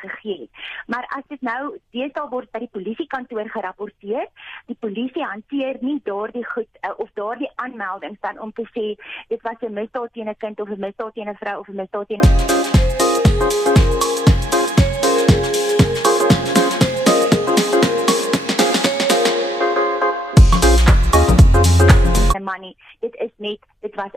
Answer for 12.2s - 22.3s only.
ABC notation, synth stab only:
X:1
M:4/4
L:1/16
Q:"Swing 16ths" 1/4=118
K:Bbdor
V:1 name="Synth stab"
[DFAc]2 [DFAc] z3 [DFAe] z2 [DFAc] z [DFAc]4- [DFAc]- | [DFAc]2 [DFAc] z3 [DFAc]8 [DFAc] [DFAc]- | [DFAc]2 [DFAc] z3 [DFAe] z2 [DFAc] z [DFAc]4- [DFAc]- | [DFAc]2 [DFAc] z3 [DFAc]4 [DFAc] [DFAc]2 [DFAc] z2 |
z2 [DFAc] z3 [DFAe] z2 [DFAc] z [DFAc]4- [DFAc] |]